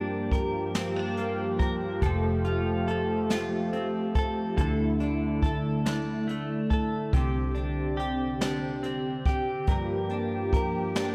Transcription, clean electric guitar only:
Already playing: G2 D4 A#4
0.33 A#4
0.75 C4
0.96 D4
1.18 A#3
1.59 A#4
2.03 F3 A4
2.45 F4
2.88 A4
3.31 F4
3.73 C4
4.15 A4
4.57 D3 A4
5.00 D4
5.43 A4
5.86 D4
6.28 A3
6.70 A4
7.13 C3 G4
7.55 D4
7.97 G4
8.41 D4
8.83 C4
9.26 G4
9.68 G2 A#4
10.11 D4
10.54 A#4
10.96 D4

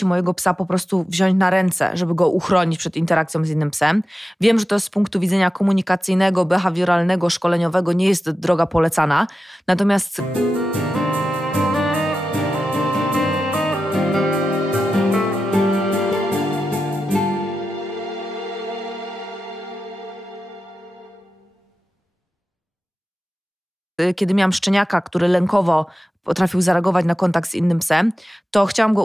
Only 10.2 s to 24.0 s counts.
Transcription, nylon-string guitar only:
Already playing: C3
10.35 B3 F4 G#4
10.74 C3 D#3 A#3 D4
10.94 D#3 A#3 D4
11.53 G2 D#3 A#3 D4
11.73 D#3 A#3 D4
12.33 C3 D#3 A#3 D4
12.74 D#3 A#3 D4
12.94 D#3 A#3 D4
13.14 G2 D#3 A#3 D4
13.54 D#3 A#3 D4
13.93 D#3 G3 C4 F4
14.13 G3 C4 F4
14.73 A#2
14.93 G3 C4 F4
15.52 G3 A#3 F4 A4
15.92 A#3 F4 A4
16.11 A#3 F4 A4
16.32 D3 A#3 F4 A4
16.71 A#3 F4 A4
17.09 G3 A#3
17.13 F4 A4

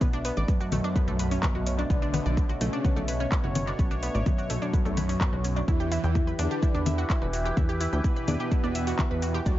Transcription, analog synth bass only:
0.01 B1
0.37 A1
0.72 B1
1.08 B1
1.55 B1
1.90 B1
2.26 B1
2.61 B1
2.97 B1
3.44 F#1
3.79 B1
4.15 A1
4.50 B1
4.86 B1
5.33 B1
5.68 E2
6.04 E2
6.39 E2
6.75 E2
7.22 E1
7.57 E2
7.93 D2
8.28 E2
8.64 E2
9.11 E2
9.46 D2

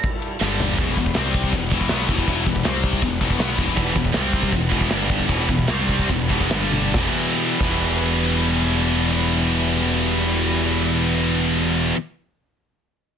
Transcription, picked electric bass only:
0.41 G1
0.78 E1
0.97 E1
1.16 C2
1.53 E1
1.71 E1
1.90 B1
2.09 E1
2.27 E1
2.46 E1
2.65 C2
3.02 E1
3.21 E1
3.39 B1
3.58 E1
3.78 E1
3.96 E1
4.16 C2
4.53 E1
4.72 E1
4.91 G1
5.29 E1
5.49 E1
5.70 C2
6.09 E1
6.30 E1
6.52 G1
6.94 E1
7.61 E1

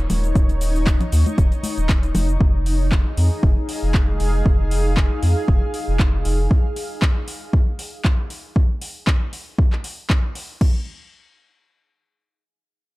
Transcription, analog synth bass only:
0.10 D#1
0.35 D#1
1.12 D#2
1.38 D#1
1.77 D#1
2.15 F1
2.40 F1
3.17 F2
3.43 F1
3.83 F1
4.20 F1
4.46 F1
5.23 F2
5.48 F1
5.88 F1
6.25 F1

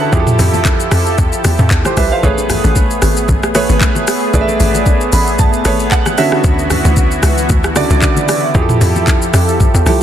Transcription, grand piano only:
Already playing: D3 C#4 F#4 G#4 A4 B4 C#5 E5 F#5
0.01 E5 A5
0.12 F3 E4 G4 G#4
0.20 A4
1.86 G4 C5
1.97 B4 E5
2.12 C5 F5
2.23 A3 G#4 B4 C#5
3.54 A3 G#4 B4 C#5
4.34 A3 G#4 B4 D5
4.41 E5
5.13 B5
5.39 A5
5.65 A3 G#4 B4 C#5 A5
5.92 F#5
6.17 D3 C#4 F#4 E5
7.76 C#3 D3 F#4 D5
8.54 F3 E4 G4 G#4
8.62 A4
9.86 F3 E4 G4 A4

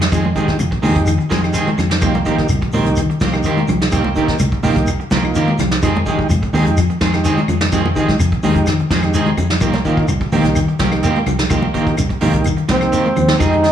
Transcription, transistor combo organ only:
0.12 G#3 D#4 G#4
0.35 G#3 D#4 G4
0.84 G#3 D#4 G4
1.42 G#3 D#4 G4
2.01 A#3 D#4 G4
2.26 A#3 D#4 G4
2.74 A#3 D#4 G4
3.33 A#3 D#4 G4
3.92 A#3 D#4 G4
4.15 A#3 D#4 G4
4.63 A#3 D#4 G4
5.23 A#3 D#4 F4
5.82 G#3 D#4 G4
6.06 G#3 D#4 G4
6.53 G#3 D#4 G4
7.14 G#3 D#4 G4
7.72 G#3 D#4 G4
7.95 G#3 D#4 G4
8.43 G#3 D#4 G4
9.03 G#3 D#4 G4
9.61 A#3 D#4 G4
9.85 A#3 D#4 F4
10.32 A#3 D#4 G4
10.92 A#3 D#4 G4
11.51 A#3 D#4 G4
11.74 A#3 D#4 G4
12.21 A#3 D#4 G4
12.81 A#3 D#4 G4
13.39 G#3 D#4 G4

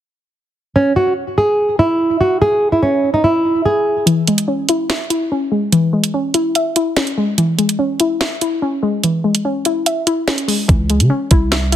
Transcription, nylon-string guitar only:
0.76 C#4
0.96 F#4
1.38 G#4
1.79 E4
2.21 F#4
2.42 G#4
2.72 E4
2.83 C#4
3.14 D#4
3.24 E4
3.65 G#4

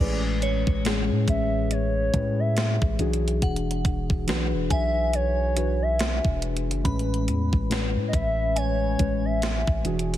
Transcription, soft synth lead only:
1.29 E5
1.72 C#5
2.40 E5
4.72 E5
5.15 C#5
5.82 E5
8.08 D#5
8.15 E5
8.58 C#5
9.25 E5

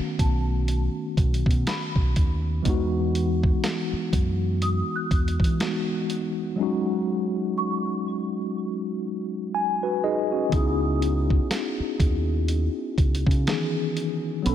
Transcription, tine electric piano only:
Already playing: D#3 A3 B3 C#4 F#4
2.63 E3 G#3 B3
2.68 D#4 F#4
5.59 E3 G#3 B3 D#4 F#4
6.56 F#3 G#3 C#4
6.61 D#4 F#4
9.55 G#5
9.83 F#4 B4
10.04 D#4 G#4 D#5
10.32 C#4 F#4
10.49 D#3 B3 C#4
10.54 D#4 E4 G#4
13.46 D#3 B3 C#4 D#4 G#4
13.52 E3
14.42 F#3 B3 C#4
14.48 D4 A4

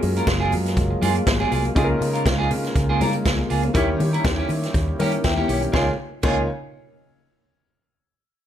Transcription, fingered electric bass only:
0.03 F#2
0.27 F#1
0.52 F#2
0.77 F#1
1.02 F#2
1.27 G#1
1.52 C2
1.76 C#2
2.01 C#3
2.26 C#2
2.51 C#3
2.76 C#2
3.00 C#3
3.26 C#2
3.51 C#2
3.75 D#2
4.00 D#3
4.25 D#2
4.49 D#3
4.75 D#2
5.00 D#3
5.25 D#2
5.49 B1
5.74 C#2
6.24 C#2

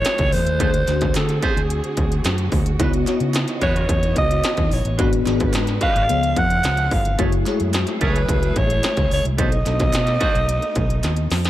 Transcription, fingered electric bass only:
0.19 C#2
0.33 E2
0.46 D#2
0.60 D2
0.87 D2
1.15 D3
1.56 D2
1.97 D2
2.25 F#2
2.52 D2
2.80 C#2
3.20 C#3
3.62 E2
3.89 E2
4.17 C#2
4.57 D#2
4.71 A#1
4.85 A1
4.99 G#1
5.26 G#1
5.54 G#2
5.95 G#1
6.10 C#2
6.37 F2
6.64 C#2
6.91 G1
7.19 F#1
7.60 F#2
8.01 C#2
8.29 C#2
8.56 A1
8.97 C#2
9.11 C#2
9.25 C2
9.38 B1
9.66 B1
9.93 B2
10.35 B1
10.76 B1
11.04 D#2
11.31 F2

